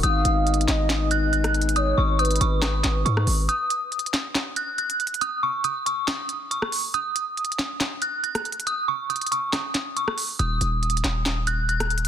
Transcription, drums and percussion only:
0.03 closed hi-hat medium
0.25 closed hi-hat loud
0.47 closed hi-hat soft
0.54 closed hi-hat medium
0.61 closed hi-hat medium
0.68 snare medium
0.68 clap medium
0.68 closed hi-hat medium
0.90 snare loud
0.90 clap medium
0.90 closed hi-hat medium
1.11 closed hi-hat medium
1.33 closed hi-hat soft
1.44 cross-stick medium
1.44 closed hi-hat medium
1.54 closed hi-hat soft
1.62 closed hi-hat medium
1.69 closed hi-hat medium
1.76 closed hi-hat medium
2.19 closed hi-hat soft
2.25 closed hi-hat medium
2.31 closed hi-hat medium
2.36 closed hi-hat medium
2.41 closed hi-hat medium
2.62 cross-stick medium
2.62 snare loud
2.62 clap medium
2.62 closed hi-hat medium
2.84 snare medium
2.84 clap medium
2.84 closed hi-hat medium
3.06 closed hi-hat medium
3.17 cross-stick medium
3.27 open hi-hat medium
3.49 closed hi-hat medium
3.70 closed hi-hat medium
3.92 closed hi-hat soft
3.99 closed hi-hat medium
4.06 closed hi-hat medium
4.14 snare loud
4.14 clap medium
4.14 closed hi-hat medium
4.35 snare loud
4.35 clap medium
4.35 closed hi-hat medium
4.56 closed hi-hat medium
4.78 closed hi-hat soft
4.90 closed hi-hat medium
5.00 closed hi-hat soft
5.07 closed hi-hat medium
5.14 closed hi-hat medium
5.21 closed hi-hat medium
5.64 closed hi-hat medium
5.86 closed hi-hat medium
6.08 snare loud
6.08 clap medium
6.08 closed hi-hat medium
6.29 closed hi-hat medium
6.51 closed hi-hat medium
6.62 cross-stick medium
6.72 open hi-hat medium
6.94 closed hi-hat medium
7.16 closed hi-hat medium
7.37 closed hi-hat soft
7.45 closed hi-hat medium
7.52 closed hi-hat medium
7.59 snare medium
7.59 clap medium
7.59 closed hi-hat medium
7.80 snare loud
7.80 clap medium
7.80 closed hi-hat medium
8.02 closed hi-hat medium
8.24 closed hi-hat soft
8.35 cross-stick medium
8.35 closed hi-hat medium
8.45 closed hi-hat soft
8.52 closed hi-hat medium
8.60 closed hi-hat medium
8.67 closed hi-hat medium
9.10 closed hi-hat soft
9.16 closed hi-hat medium
9.21 closed hi-hat medium
9.27 closed hi-hat medium
9.32 closed hi-hat medium
9.53 cross-stick medium
9.53 snare loud
9.53 clap medium
9.53 closed hi-hat medium
9.74 snare medium
9.74 clap medium
9.74 closed hi-hat medium
9.97 closed hi-hat medium
10.08 cross-stick medium
10.18 open hi-hat medium
10.39 closed hi-hat medium
10.61 closed hi-hat medium
10.83 closed hi-hat soft
10.90 closed hi-hat medium
10.97 closed hi-hat medium
11.04 snare medium
11.04 clap medium
11.04 closed hi-hat medium
11.26 snare loud
11.26 clap medium
11.26 closed hi-hat medium
11.47 closed hi-hat medium
11.69 closed hi-hat soft
11.80 cross-stick medium
11.80 closed hi-hat medium
11.90 closed hi-hat soft
11.98 closed hi-hat medium

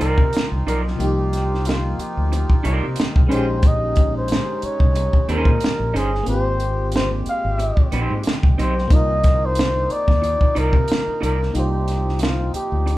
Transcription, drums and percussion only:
0.01 closed hi-hat medium
0.18 kick medium
0.33 snare loud
0.33 closed hi-hat medium
0.68 closed hi-hat medium
0.88 snare soft
1.00 closed hi-hat medium
1.33 snare soft
1.33 closed hi-hat medium
1.54 snare soft
1.65 closed hi-hat medium
1.69 snare loud
2.00 closed hi-hat medium
2.33 closed hi-hat medium
2.50 kick medium
2.65 closed hi-hat medium
2.96 snare loud
2.96 closed hi-hat medium
3.16 kick loud
3.31 closed hi-hat medium
3.63 kick loud
3.63 closed hi-hat medium
3.96 kick medium
3.96 closed hi-hat medium
4.28 closed hi-hat medium
4.32 snare loud
4.62 closed hi-hat medium
4.80 kick medium
4.95 closed hi-hat medium
5.13 kick medium
5.29 closed hi-hat medium
5.45 kick medium
5.60 snare loud
5.60 closed hi-hat medium
5.96 closed hi-hat medium
6.15 snare soft
6.26 closed hi-hat medium
6.60 closed hi-hat medium
6.92 closed hi-hat medium
6.96 snare loud
7.26 closed hi-hat medium
7.59 closed hi-hat medium
7.77 kick medium
7.92 closed hi-hat medium
8.23 snare loud
8.23 closed hi-hat medium
8.43 kick medium
8.59 closed hi-hat medium
8.78 snare soft
8.90 kick loud
8.90 closed hi-hat medium
9.24 kick medium
9.24 snare soft
9.24 closed hi-hat medium
9.55 closed hi-hat medium
9.59 snare loud
9.90 closed hi-hat medium
10.08 kick medium
10.08 snare soft
10.24 closed hi-hat medium
10.41 kick medium
10.56 closed hi-hat medium
10.73 kick medium
10.88 snare loud
10.88 closed hi-hat medium
11.23 closed hi-hat medium
11.43 snare soft
11.55 closed hi-hat medium
11.88 snare soft
11.88 closed hi-hat medium
12.09 snare soft
12.19 closed hi-hat medium
12.23 snare loud
12.54 closed hi-hat medium
12.87 closed hi-hat medium

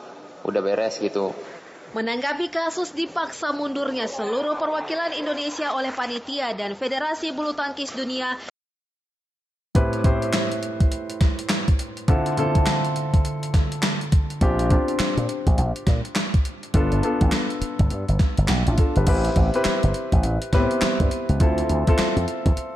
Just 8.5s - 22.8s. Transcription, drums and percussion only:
9.75 kick loud
9.75 closed hi-hat medium
9.93 closed hi-hat medium
10.04 kick medium
10.04 closed hi-hat medium
10.22 closed hi-hat medium
10.33 snare loud
10.33 clap medium
10.33 closed hi-hat medium
10.52 closed hi-hat soft
10.63 closed hi-hat medium
10.80 kick medium
10.80 closed hi-hat soft
10.92 closed hi-hat medium
11.10 closed hi-hat medium
11.21 kick medium
11.21 snare medium
11.21 closed hi-hat medium
11.39 closed hi-hat medium
11.49 snare loud
11.49 clap medium
11.49 closed hi-hat medium
11.68 kick medium
11.68 closed hi-hat soft
11.79 closed hi-hat medium
11.97 closed hi-hat soft
12.08 kick loud
12.08 closed hi-hat medium
12.26 closed hi-hat medium
12.37 closed hi-hat medium
12.55 kick medium
12.55 closed hi-hat medium
12.66 snare loud
12.66 clap medium
12.66 closed hi-hat medium
12.85 closed hi-hat medium
12.96 closed hi-hat medium
13.14 kick medium
13.14 closed hi-hat medium
13.25 closed hi-hat medium
13.43 closed hi-hat medium
13.54 kick medium
13.54 snare medium
13.54 closed hi-hat medium
13.72 closed hi-hat medium
13.82 snare loud
13.82 clap medium
13.82 closed hi-hat medium
14.01 closed hi-hat soft
14.12 kick medium
14.12 closed hi-hat medium
14.30 closed hi-hat soft
14.41 kick loud
14.41 closed hi-hat medium
14.59 closed hi-hat medium
14.70 kick medium
14.70 closed hi-hat medium
14.88 closed hi-hat medium
14.99 snare loud
14.99 clap medium
14.99 closed hi-hat medium
15.18 closed hi-hat medium
15.29 closed hi-hat medium
15.47 kick medium
15.47 closed hi-hat medium
15.58 closed hi-hat medium
15.76 closed hi-hat medium
15.87 kick medium
15.87 snare medium
15.87 closed hi-hat medium
16.05 closed hi-hat medium
16.15 snare loud
16.15 clap medium
16.15 closed hi-hat medium
16.34 kick medium
16.34 closed hi-hat soft
16.45 closed hi-hat medium
16.63 closed hi-hat soft
16.74 kick loud
16.74 closed hi-hat medium
16.92 closed hi-hat medium
17.03 closed hi-hat medium
17.21 kick loud
17.21 closed hi-hat medium
17.32 snare loud
17.32 clap medium
17.32 closed hi-hat medium
17.50 closed hi-hat medium
17.62 closed hi-hat medium
17.79 kick medium
17.79 closed hi-hat medium
17.90 closed hi-hat medium
18.09 closed hi-hat medium
18.19 kick medium
18.19 snare medium
18.19 closed hi-hat medium
18.37 closed hi-hat medium
18.48 snare loud
18.48 clap loud
18.48 closed hi-hat medium
18.67 closed hi-hat medium
18.78 kick medium
18.78 closed hi-hat medium
18.96 closed hi-hat soft
19.07 kick loud
19.07 closed hi-hat medium
19.07 crash medium
19.25 closed hi-hat medium
19.36 kick medium
19.36 closed hi-hat medium
19.54 closed hi-hat medium
19.64 snare loud
19.64 clap medium
19.64 closed hi-hat medium
19.83 closed hi-hat medium
19.94 closed hi-hat medium
20.12 kick medium
20.12 closed hi-hat medium
20.23 closed hi-hat medium
20.42 closed hi-hat medium
20.53 kick medium
20.53 snare medium
20.53 closed hi-hat medium
20.71 closed hi-hat medium
20.81 snare loud
20.81 clap medium
20.81 closed hi-hat medium
21.00 kick medium
21.00 closed hi-hat medium
21.11 closed hi-hat medium
21.29 closed hi-hat soft
21.40 kick loud
21.40 closed hi-hat medium
21.58 closed hi-hat medium
21.69 closed hi-hat medium
21.87 kick medium
21.87 closed hi-hat medium
21.98 snare loud
21.98 clap medium
21.98 closed hi-hat medium
22.17 closed hi-hat soft
22.28 closed hi-hat medium
22.46 kick medium
22.46 closed hi-hat medium
22.57 closed hi-hat medium

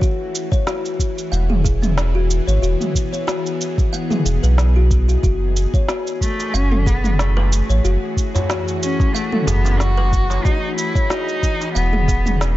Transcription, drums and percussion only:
0.02 kick loud
0.02 shaker soft
0.35 shaker medium
0.52 kick loud
0.52 shaker soft
0.67 snare medium
0.67 shaker soft
0.85 shaker soft
0.99 kick medium
0.99 shaker medium
1.18 shaker soft
1.33 shaker soft
1.50 mid tom medium
1.65 kick medium
1.65 shaker medium
1.83 mid tom medium
1.83 shaker soft
1.98 snare loud
1.98 shaker soft
2.31 shaker medium
2.48 shaker soft
2.63 shaker soft
2.81 mid tom medium
2.81 shaker soft
2.95 kick medium
2.95 shaker medium
3.14 shaker soft
3.28 snare loud
3.28 shaker soft
3.46 shaker soft
3.61 shaker medium
3.78 kick medium
3.78 shaker soft
3.94 shaker soft
4.11 mid tom medium
4.11 shaker soft
4.26 shaker medium
4.44 shaker soft
4.58 snare loud
4.58 shaker soft
4.91 kick loud
4.91 shaker medium
5.09 shaker soft
5.23 kick loud
5.23 shaker soft
5.57 shaker medium
5.74 kick loud
5.74 shaker soft
5.89 snare loud
5.89 shaker soft
6.07 shaker soft
6.21 kick medium
6.21 shaker medium
6.40 darbuka ka medium
6.40 shaker soft
6.55 shaker soft
6.72 mid tom medium
6.87 kick loud
6.87 shaker medium
7.04 mid tom medium
7.04 shaker soft
7.19 snare medium
7.19 shaker soft
7.37 darbuka tek medium
7.53 shaker medium
7.70 shaker soft
7.85 shaker soft
8.17 kick medium
8.17 shaker medium
8.35 darbuka dum medium
8.35 shaker soft
8.50 snare loud
8.50 shaker soft
8.68 shaker soft
8.83 shaker medium
9.00 kick loud
9.00 darbuka ka medium
9.00 shaker soft
9.16 shaker soft
9.32 mid tom medium
9.47 darbuka ka soft
9.47 darbuka dum medium
9.47 shaker medium
9.65 darbuka ka medium
9.65 darbuka tek medium
9.65 shaker soft
9.80 snare medium
9.80 shaker soft
9.98 darbuka ka soft
9.98 darbuka tek medium
10.13 kick loud
10.13 shaker medium
10.30 darbuka ka medium
10.30 darbuka tek medium
10.30 shaker soft
10.45 kick loud
10.45 shaker soft
10.78 shaker medium
10.95 kick loud
10.95 shaker soft
11.10 snare loud
11.10 shaker soft
11.29 shaker soft
11.43 kick medium
11.43 shaker medium
11.61 darbuka ka medium
11.61 shaker soft
11.76 shaker soft
11.93 mid tom medium
12.08 kick loud
12.08 shaker medium
12.26 mid tom medium
12.26 shaker soft
12.41 snare medium
12.41 shaker soft

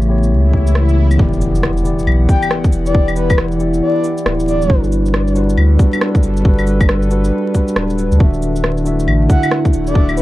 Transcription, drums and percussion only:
0.02 shaker soft
0.23 shaker medium
0.53 kick medium
0.67 shaker medium
0.75 cross-stick loud
0.89 shaker soft
1.11 claves soft
1.11 shaker medium
1.19 kick loud
1.33 shaker soft
1.41 cabasa medium
1.55 shaker medium
1.63 cross-stick loud
1.77 shaker soft
1.85 cabasa medium
1.99 shaker medium
2.07 claves medium
2.29 kick loud
2.29 cabasa medium
2.43 claves medium
2.43 shaker medium
2.51 cross-stick loud
2.64 kick loud
2.64 shaker soft
2.72 cabasa medium
2.86 shaker medium
2.95 kick loud
3.08 claves medium
3.08 shaker soft
3.16 cabasa medium
3.30 kick loud
3.30 claves medium
3.30 shaker medium
3.38 cross-stick loud
3.52 shaker soft
3.60 cabasa medium
3.74 shaker medium
4.04 cabasa medium
4.18 shaker medium
4.26 cross-stick loud
4.40 shaker soft
4.48 cabasa medium
4.62 shaker medium
4.70 kick loud
4.84 shaker soft
4.92 cabasa medium
5.06 shaker medium
5.14 cross-stick loud
5.28 shaker soft
5.36 cabasa medium
5.49 shaker medium
5.57 claves medium
5.79 kick loud
5.79 cabasa medium
5.93 claves medium
5.93 shaker medium
6.01 cross-stick loud
6.15 kick loud
6.15 shaker soft
6.23 cabasa medium
6.37 shaker medium
6.45 kick loud
6.59 claves soft
6.59 shaker soft
6.67 cabasa medium
6.81 kick loud
6.81 claves medium
6.81 shaker medium
6.89 cross-stick loud
7.02 shaker soft
7.11 cabasa medium
7.24 shaker medium
7.54 kick medium
7.54 cabasa medium
7.68 shaker medium
7.76 cross-stick loud
7.90 shaker soft
7.98 cabasa medium
8.12 shaker medium
8.20 kick loud
8.34 shaker soft
8.42 cabasa medium
8.56 shaker medium
8.64 cross-stick loud
8.77 shaker soft
8.86 cabasa medium
9.00 shaker medium
9.08 claves medium
9.30 kick loud
9.30 cabasa medium
9.43 claves medium
9.43 shaker medium
9.51 cross-stick loud
9.65 kick loud
9.65 shaker soft
9.73 cabasa medium
9.87 shaker medium
9.95 kick loud
10.09 claves medium
10.09 shaker soft
10.17 cabasa medium

